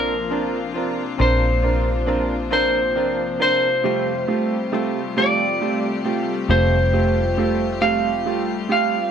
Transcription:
Already playing: A#1 A#2 C3 F3 A#3 C4 D4 F4 A#4
0.30 F3 C4 D4 F4 A#4
0.74 C4 D4 F4 A#4
1.18 A#1 A#2 F3 C4 D4 F4 A#4 C5
1.62 C4 D4 F4 A#4
2.07 F3 C4 D4 F4 A#4
2.51 A#2 F3 C4 D4 F4 A#4 C5
2.95 F3 C4 D4 F4 A#4
3.39 C4 D4 F4 A#4 C5
3.83 F2 C3 G3 A3 C4 F4 G4
4.28 G3 A3 C4 F4 G4
4.72 G3 A3 C4 F4 G4
5.17 F2 C3 G3 A3 C4 F4 G4 D5
5.60 G3 A3 C4 F4 G4
6.05 G3 A3 C4 F4 G4
6.49 F1 F2 C3 G3 A3 C4 F4 G4 C5
6.93 G3 A3 C4 F4 G4
7.37 G3 A3 C4 F4 G4
7.81 F2 C3 G3 A3 C4 F4 G4 F5
8.25 G3 A3 C4 F4 G4
8.69 G3 A3 C4 F4 G4 F5

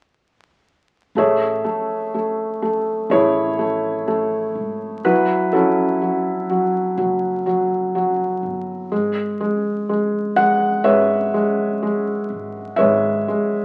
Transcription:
1.15 A1 A3 G#4 C#5 E5
1.65 A3
2.14 A3
2.62 A3
3.10 A1 A3 E4 G#4 C#5
3.59 A3
4.08 A3
4.55 G#1
5.04 F#1 F#3 E4 B4
5.53 F#3 C#4 E4 A4
6.02 F#3
6.50 F#3
6.97 F#1 F#3
7.46 F#3
7.95 F#3
8.43 G1
8.92 G#1 G#3
9.40 G#3
9.89 G#3
10.36 G#3 F#5
10.84 G#1 G#3 B4 C#5 E5
11.34 G#3
11.83 G#3
12.30 G#1
12.76 G#1 G#3 B4 C#5 E5
13.28 G#3

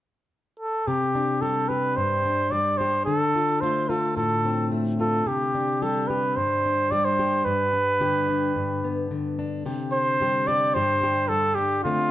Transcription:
0.60 A4
0.87 C3 G4
1.15 D4
1.42 G3 G4 A4
1.68 G4 B4
1.96 G2 C5
2.25 D4
2.51 G3 D5
2.77 G4 C5
3.05 D3 A4
3.35 F4
3.61 A3 F4 C5
3.89 F4 A4
4.16 A2 A4
4.45 C4
4.72 A3
5.00 F4 A4
5.26 C3 G4
5.55 D4
5.82 G3 G4 A4
6.07 G4 B4
6.36 G2 C5
6.66 D4
6.91 G3 D5
7.05 C5
7.19 G4
7.45 G2 B4
7.73 D4
8.00 D3 G4
8.29 D4
8.56 G2
8.84 B3
9.11 D3
9.39 D4
9.66 C3 G4
9.93 C5
10.21 G3 G4
10.47 G4 D5
10.74 G2 G4 C5
11.04 G4
11.28 G3 A4
11.55 D4 G4
11.83 D3 A3 C4 F4

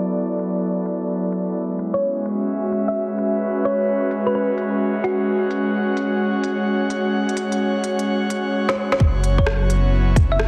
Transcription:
Already playing: F#3 B3 E4 A4 D5
0.39 closed hi-hat
0.86 closed hi-hat
1.32 closed hi-hat
1.55 G#3
1.75 C#4
1.79 closed hi-hat
1.93 F#4 C#5
2.01 E5
2.26 closed hi-hat
2.72 closed hi-hat
2.78 B4
2.88 E5
3.19 closed hi-hat
3.65 C#5, closed hi-hat
4.11 closed hi-hat
4.27 B4
4.35 B4
4.58 closed hi-hat
5.04 F#4, closed hi-hat
5.12 F#5
5.51 closed hi-hat
5.71 C#5
5.97 closed hi-hat
6.44 closed hi-hat
6.90 closed hi-hat
7.29 closed hi-hat
7.37 closed hi-hat
7.52 closed hi-hat
7.84 closed hi-hat
7.99 closed hi-hat
8.30 closed hi-hat
8.69 snare
8.92 snare
9.00 F#1 F#3, kick
9.22 B3, closed hi-hat
9.38 C#5, kick
9.46 E4, cross-stick
9.70 closed hi-hat
10.08 A4
10.16 kick, closed hi-hat
10.32 E5
10.39 cross-stick

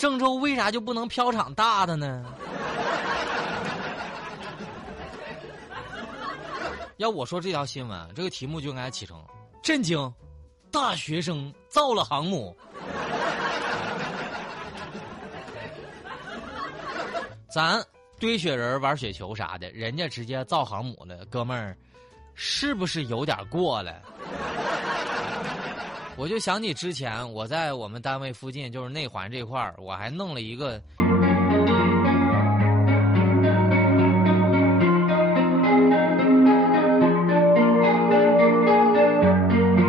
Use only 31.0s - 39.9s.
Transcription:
Already playing: F#2 F3 A#3
31.22 C#4
31.50 G#3
31.67 A#3
31.77 F3
32.04 C#4
32.32 G#2
32.60 G#2
32.87 C#4
33.15 F#3
33.43 D#4
33.71 C#4
33.98 F#3
34.25 D#4
34.53 C#4
34.81 F3
35.08 D#4
35.36 C4
35.63 G#4
35.91 D#4
36.18 C4
36.46 G#4
36.74 D#4
37.01 F3
37.29 D4
37.56 A#3
37.83 G#4
38.11 D4
38.39 A#3
38.67 G#4
38.95 D4
39.22 F#2
39.50 A#3
39.78 F3

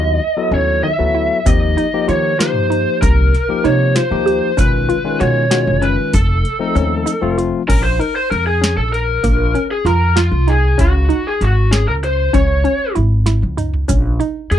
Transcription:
Already playing: D#2 F#3 B3 E4 F#4 D#5
0.37 F#3 B3 E4 A4
0.51 D#2 C#4 C#5
0.83 D#3 E5
0.98 D2 F#3 B3 E4 A4
1.15 E4
1.45 D#2 F3 A#3 C4 D#4 G4 D#5, kick, closed hi-hat, shaker
1.77 D#4, closed hi-hat
1.93 F3 A#3 D#4 G4
2.08 D#3 F4 C#5, closed hi-hat, shaker
2.39 F3 A#3 D#4 F4 G4 C5, snare, closed hi-hat, shaker
2.56 G2
2.70 D#4, closed hi-hat
3.02 C2 A#4, kick, closed hi-hat, shaker
3.35 snare, closed hi-hat
3.49 F3 A#3 D#4 G4
3.64 C3 D#4 C#5, closed hi-hat, shaker
3.95 F4 C5, snare, closed hi-hat, shaker
4.11 D#2 F3 A#3 D#4 G4
4.26 G4, closed hi-hat
4.57 B1 D#3 G#3 C#4 F4 B4, kick, closed hi-hat, shaker
4.89 F4, closed hi-hat
5.04 D#3 G#3 C#4 F4
5.20 B2 F#4 C#5, closed hi-hat, shaker
5.51 D#3 G#3 C#4 F4 F#4, snare, closed hi-hat, shaker
5.67 F#1
5.82 C#4 B4, closed hi-hat
6.13 F1 A4, kick, closed hi-hat, shaker
6.45 closed hi-hat
6.59 F3 A3 C4 D#4
6.75 D#2 C#4, closed hi-hat, shaker
7.06 D#4, closed hi-hat, shaker
7.21 F1 F3 A3 C4 F4
7.38 F4, closed hi-hat
7.68 A#1 C#4 A#4, kick, closed hi-hat, crash
7.84 C5
7.99 D#4 A#4, closed hi-hat
8.16 C5
8.31 F2 A#4, closed hi-hat
8.47 G#4
8.61 C#4, snare, closed hi-hat
8.77 A#1 A4
8.93 A#4, closed hi-hat
9.24 A#1 A#3, kick, closed hi-hat
9.55 C#4, closed hi-hat
9.71 G#4
9.85 F2 F4 A#4, snare, closed hi-hat
10.16 F4, snare, closed hi-hat
10.32 C2
10.47 D#4 G#4, closed hi-hat
10.78 C#2 C#4 F#4, kick, closed hi-hat
11.09 D#4, closed hi-hat
11.27 G#4
11.41 G#1 F#4, closed hi-hat
11.71 C#4 G#4, snare, closed hi-hat
11.88 C#2 A#4
12.04 C5, closed hi-hat
12.33 C#2 C#4 C#5, kick, closed hi-hat
12.64 C#4, closed hi-hat
12.95 G#1 E4, closed hi-hat
13.26 E4, snare, closed hi-hat
13.42 C#2, high tom
13.57 D#4, closed hi-hat, mid tom
13.74 floor tom
13.88 A#1 C#4, kick, closed hi-hat, shaker
14.20 D#4, closed hi-hat
14.51 F2 G#4, closed hi-hat

